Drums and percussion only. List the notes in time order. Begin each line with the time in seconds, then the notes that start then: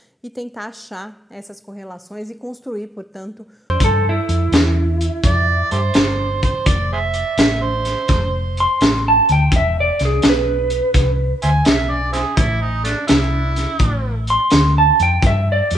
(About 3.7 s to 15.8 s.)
3.80 kick, closed hi-hat
4.29 closed hi-hat
4.53 snare, closed hi-hat
5.01 closed hi-hat
5.24 kick, closed hi-hat
5.71 closed hi-hat
5.94 snare, closed hi-hat
6.43 kick, closed hi-hat
6.66 kick, closed hi-hat
7.14 closed hi-hat
7.38 snare, closed hi-hat
7.85 snare, closed hi-hat
8.08 kick, snare, closed hi-hat
8.57 closed hi-hat
8.81 snare, closed hi-hat
9.29 closed hi-hat
9.52 kick, closed hi-hat
9.99 snare, closed hi-hat
10.22 snare, closed hi-hat
10.70 closed hi-hat
10.94 kick, snare, closed hi-hat
11.42 closed hi-hat
11.65 snare, closed hi-hat
12.14 snare, closed hi-hat
12.37 kick, closed hi-hat
12.85 snare, closed hi-hat
13.08 snare, closed hi-hat
13.56 snare, closed hi-hat
13.79 kick, closed hi-hat
14.27 closed hi-hat
14.50 snare, closed hi-hat
15.00 closed hi-hat
15.23 kick, closed hi-hat
15.71 closed hi-hat